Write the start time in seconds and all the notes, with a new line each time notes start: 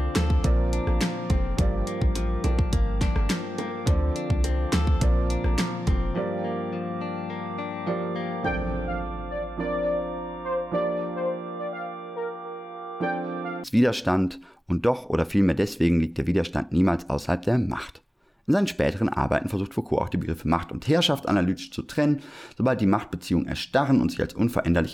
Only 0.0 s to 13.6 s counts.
Already playing: D3 F3 C4 D4 A4 C5 D5 F5 A5 D6
0.15 D2 A4, cross-stick, snare, closed hi-hat, high bongo, low bongo
0.30 kick
0.43 A#1 A#2 F3 C4 A#4 D5 A#5, kick, closed hi-hat
0.73 D4, closed hi-hat
0.87 A1, cross-stick, high bongo
1.01 F3, cross-stick, snare, closed hi-hat
1.30 F1 C4, kick, closed hi-hat, high bongo, low bongo
1.57 G1 G2 F3 A#3 G4 A#4 D5 G5, kick, closed hi-hat
1.87 A#3, closed hi-hat
2.01 A1, kick
2.15 F3, closed hi-hat, high bongo
2.44 A#1 D4, closed hi-hat, high bongo, low bongo
2.59 kick
2.73 G1 A#3, kick, closed hi-hat
3.01 D4, kick, snare, closed hi-hat
3.16 G1, cross-stick, high bongo
3.30 F3, cross-stick, snare, closed hi-hat
3.58 A#3, closed hi-hat, high bongo, low bongo
3.86 D2 D3 F3 C4 A4 C5 D5 A5, kick, closed hi-hat
4.16 D4, closed hi-hat
4.30 C2, kick
4.44 C4, closed hi-hat, high bongo
4.73 D2 A4, cross-stick, snare, closed hi-hat, high bongo, low bongo
4.87 kick
5.00 A#1 A#2 F3 C4 A#4 C5 D5 A#5, kick, closed hi-hat
5.30 D4, closed hi-hat
5.44 A1, cross-stick, high bongo
5.58 F3, cross-stick, snare, closed hi-hat
5.87 F1 C4, kick, closed hi-hat, high bongo, low bongo
6.14 G2 F3 A#3 G4 A#4 D5 F5 G5
6.44 A#3
6.73 F3
7.01 D4
7.30 A#3
7.59 D4
7.86 F3 A#3 G4 D5
8.16 A#3
8.43 F3 C4 D4 A4 C5 D5 F5 G5 A5 D6, impact
8.87 F5
9.30 D5
9.57 F3 C4 D4 A#4 C5 D5 A#5
10.44 C5
10.71 F3 A#3 D4 G4 A#4 D5 G5
11.16 C5
11.59 D5
11.73 F5
12.16 A#4
13.00 F3 C4 D4 A4 C5 D5 G5 A5
13.44 F5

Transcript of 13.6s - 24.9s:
es Widerstand und doch oder vielmehr deswegen liegt der Widerstand niemals außerhalb der Macht. In seinen späteren Arbeiten versucht Foucault auch die Begriffe Macht und Herrschaft analytisch zu trennen. Sobald die Machtbeziehungen erstarren und sich als unveränderlich